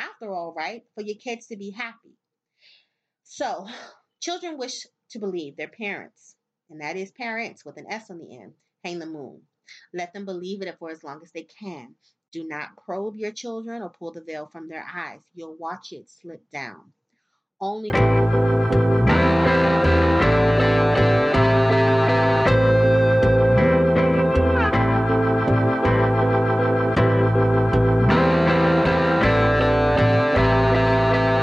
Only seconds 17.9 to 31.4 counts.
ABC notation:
X:1
M:12/8
L:1/16
Q:3/8=53
K:Am
V:1 name="Electric slide guitar"
z6 [Ec]2 [Ec]2 [Ec]2 [Ad]2 [Ad]2 [Ad]2 [Ge]2 [Ge]2 [Ge]2 | c12 z12 | z6 [Ec]2 [Ec]2 [Ec]2 [Ad]2 [Ad]2 [Ad]2 [Ge]2 [Ge]2 [Ge]2 |]
V:2 name="Tine electric piano"
[CGB]2 [CGB]2 [CGB]2 [CGB]2 [CGB]2 [CGB]2 [CGA]2 [CGB]2 [CGB]2 [CGc]2 [CGA]2 [CGB]2 | [CGB]2 [CGA]2 [CGB]2 [CGB]2 [CGB]2 [CGB]2 [CGc]2 [CGA]2 [CGd]2 [CGB]2 [CGB]2 [CGB]2 | [CGB]2 [CGB]2 [CGB]2 [CGB]2 [CGB]2 [CGB]2 [CGB]2 [CGB]2 [CGd]2 [CGB]2 [CGB]2 [CGB]2 |]
V:3 name="Tonewheel organ"
[A,CEG]24 | [A,CEG]24 | [A,CEG]24 |]
V:4 name="Clean electric guitar"
[A,,G,CE]2 z4 [G,CE]2 [A,,G,CE]2 z2 [A,,G,CE]2 z4 [G,CE]2 z4 | [A,,G,CE]2 z4 [G,CE]2 [A,,G,CE]2 z2 [A,,G,CE]2 z4 [G,CE]2 z4 | [A,,G,CE]2 z4 [G,CE]2 [A,,G,CE]2 z2 [A,,G,CE]2 z4 [G,CE]2 z4 |]
V:5 name="Upright bass" clef=bass
A,,,4 A,,,2 E,,4 E,,2 A,,,4 A,,, z A,,,6 | A,,,4 A,,,2 E,,4 E,,2 A,,,4 A,,, z A,,,6 | A,,,4 A,,,2 E,,4 E,,2 A,,,4 A,,, z A,,,6 |]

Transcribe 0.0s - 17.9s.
after all, right? For your kids to be happy. So, children wish to believe their parents, and that is parents with an S on the end, hang the moon. Let them believe it for as long as they can. Do not probe your children or pull the veil from their eyes. You'll watch it slip down, only